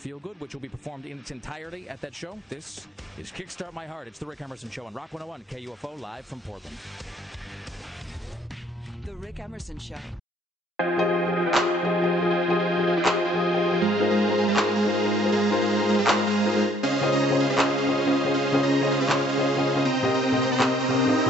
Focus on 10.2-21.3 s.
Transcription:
10.79 F4 C5 D#5 G5 G#5
10.97 F3 F4 G4 G#4 D#5
11.08 F4 C5 D#5 G5 G#5
11.26 F3 F4 G4 G#4 D#5
11.36 F4 C5 D#5 G5 G#5
11.46 F4 C5 D#5 G5 G#5
11.54 F3 F4 G4 G#4 D#5, clap
11.74 F4 C5 D#5 G5 G#5
11.83 F3 F4 G4 G#4 D#5
12.02 F3 F4 G4 G#4 D#5
12.20 F3 F4 G4 G#4 D#5
12.30 F4 C5 D#5 G5 G#5
12.48 F3 F4 G4 G#4 D#5
12.59 F4 C5 D#5 G5 G#5
12.77 F3 F4 G4 G#4 D#5
12.87 F4 C5 D#5 G5 G#5
12.97 F4 C5 D#5 G5 G#5
13.05 F3 F4 G4 G#4 D#5, clap
13.25 F4 C5 D#5 G5 G#5
13.34 F3 F4 G4 G#4 D#5
13.53 F3 F4 G4 G#4 D#5
13.71 F3 F4 G4 G#4 D#5
13.81 G#3 G#4 C5 F5 A#5
13.99 G#3 D#4 F4 A#4 C5
14.10 G#3 G#4 C5 F5 A#5
14.28 G#3 D#4 F4 A#4 C5
14.38 G#3 G#4 C5 F5 A#5
14.48 G#3 G#4 C5 F5 A#5
14.56 G#3 D#4 F4 A#4 C5, clap
14.76 G#3 G#4 C5 F5 A#5
14.85 G#3 D#4 F4 A#4 C5
15.03 G#3 D#4 F4 A#4 C5
15.22 G#3 D#4 F4 A#4 C5
15.32 G#3 G#4 C5 F5 A#5
15.50 G#3 D#4 F4 A#4 C5
15.61 G#3 G#4 C5 F5 A#5
15.79 G#3 D#4 F4 A#4 C5
15.89 G#3 G#4 C5 F5 A#5
15.99 G#3 G#4 C5 F5 A#5
16.07 G#3 D#4 F4 A#4 C5, clap
16.26 G#3 G#4 C5 F5 A#5
16.44 G#3 D#4 F4 A#4 C5
16.54 G#3 D#4 F4 A#4 C5
16.83 C#4 G#4 C5 D#5 F5
17.01 C#3 C#4 F4 C5 D#5
17.12 C#4 G#4 C5 D#5 A#5
17.30 C#3 C#4 F4 C5 D#5
17.40 C#4 G#4 C5 D#5 F5
17.50 C#4 G#4 C5 D#5 F5
17.58 C#3 C#4 F4 C5 D#5, clap
17.77 C#4 G#4 C5 D#5 F5
17.87 C#3 C#4 F4 C5 D#5
18.05 C#3 C#4 F4 C5 D#5
18.24 C#3 C#4 F4 C5 D#5
18.34 C#4 G#4 C5 D#5 F5
18.52 C#3 C#4 F4 C5 D#5
18.63 C#4 G#4 C5 D#5 A#5
18.81 C#3 C#4 F4 C5 D#5
18.91 C#4 G#4 C5 D#5 F5
19.01 C#4 G#4 C5 D#5 F5
19.08 C#3 C#4 F4 C5 D#5, clap
19.28 C#4 G#4 C5 D#5 F5
19.37 C#3 C#4 F4 C5 D#5
19.56 C#3 C#4 F4 C5 D#5
19.75 C#3 C#4 F4 C5 D#5
19.85 C4 C5 D#5 G5 A#5, riser
20.03 C3 C4 G4 A#4 D#5
20.14 C4 C5 D#5 G5 A#5
20.32 C3 C4 G4 A#4 D#5
20.42 C4 C5 D#5 G5 A#5
20.52 C4 C5 D#5 G5 A#5
20.59 C3 C4 G4 A#4 D#5, clap
20.79 C4 C5 D#5 G5 A#5
20.88 C3 C4 G4 A#4 D#5
21.07 C3 C4 G4 A#4 D#5
21.26 C3 C4

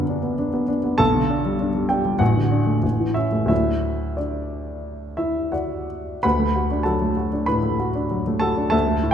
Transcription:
Already playing: B1 F#2 D3 B3 D4 F#4 B4 F#5 B5
0.09 D4
0.23 B3
0.39 D4
0.54 B3
0.68 D4
0.84 B3
0.98 B1 A4 A5
1.15 D3
1.30 D4
1.45 G3
1.61 D4
1.75 G3
1.89 D4 G4 G5
2.05 G3
2.19 A1 F#4 F#5
2.36 D3
2.51 D4
2.67 A3
2.83 A1
3.00 E3
3.14 C#4 E4 E5
3.32 A3
3.46 D2 F#3 A3 D4 E5
3.50 E4
4.17 D4 D5
5.17 E4 E5
5.52 F#4 D5 F#5
6.23 D2 B4 F#5 B5
6.40 A3
6.56 F#4
6.71 D4
6.83 F#3 A4 F#5 A5
7.02 A3
7.17 F#4
7.33 D4
7.46 A2 B4 B5
7.63 A3
7.80 F#4
7.95 D4
8.11 F#3
8.27 A3
8.40 F#4 A4 A5
8.57 D4
8.70 D2 A4 E5 A5
8.87 A3
9.03 A2

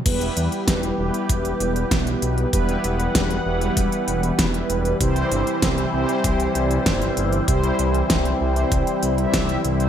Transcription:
0.06 E1 E3 G3 B3 E4 G4 B4, kick, closed hi-hat, crash
0.21 closed hi-hat
0.37 E2, closed hi-hat
0.52 closed hi-hat
0.68 E1, kick, snare, closed hi-hat
0.83 closed hi-hat
0.98 E1 G3 B3 E4 G4 B4
1.14 closed hi-hat
1.29 E1, kick, closed hi-hat
1.45 closed hi-hat
1.60 E1, closed hi-hat
1.76 closed hi-hat
1.91 B1, kick, snare, closed hi-hat
2.07 closed hi-hat
2.22 B1, closed hi-hat
2.38 closed hi-hat
2.53 E1 G3 B3 E4 G4 B4 F#5, kick, closed hi-hat
2.69 closed hi-hat
2.84 E1, closed hi-hat
3.00 closed hi-hat
3.15 E1, kick, snare, closed hi-hat
3.30 closed hi-hat
3.46 E1 G3 B3 E4 G4 B4
3.61 closed hi-hat
3.77 E1, kick, closed hi-hat
3.92 closed hi-hat
4.08 E1, closed hi-hat
4.23 closed hi-hat
4.39 E1, kick, snare, closed hi-hat
4.54 closed hi-hat
4.70 E1, closed hi-hat
4.85 closed hi-hat
5.00 C2 C3 G3 C4 E4 G4 C5, kick, closed hi-hat
5.16 closed hi-hat
5.31 G1, closed hi-hat
5.47 closed hi-hat
5.62 C2, kick, snare, closed hi-hat
5.78 closed hi-hat
5.93 C2 C3 G3 C4 E4 G4 C5
6.09 closed hi-hat
6.24 C2, kick, closed hi-hat
6.40 closed hi-hat
6.55 C2, closed hi-hat
6.71 closed hi-hat
6.86 G1, kick, snare, closed hi-hat
7.02 closed hi-hat
7.17 G1, closed hi-hat
7.33 closed hi-hat
7.48 C2 C3 G3 C4 E4 G4 C5, kick, closed hi-hat
7.64 closed hi-hat
7.79 C2, closed hi-hat
7.94 closed hi-hat
8.10 C2, kick, snare, closed hi-hat
8.25 closed hi-hat
8.41 C2 C3 G3 C4 E4 G4 C5
8.56 closed hi-hat
8.72 C2, kick, closed hi-hat
8.87 closed hi-hat
9.03 C2, closed hi-hat
9.18 C3 G3 C4 E4 G4 E5, closed hi-hat
9.34 C2, kick, snare, closed hi-hat
9.49 closed hi-hat
9.64 C2 G2 G3 C4 E4 G4 C5, closed hi-hat
9.80 closed hi-hat

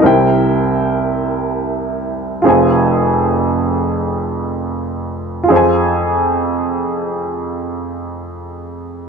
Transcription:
0.02 C2 C3 E4 A#4 C5
0.06 G5
2.42 F1 F2 F4 G#4
2.46 C5 G#5
5.43 F4
5.48 F2 G#4 C5
5.56 G#5

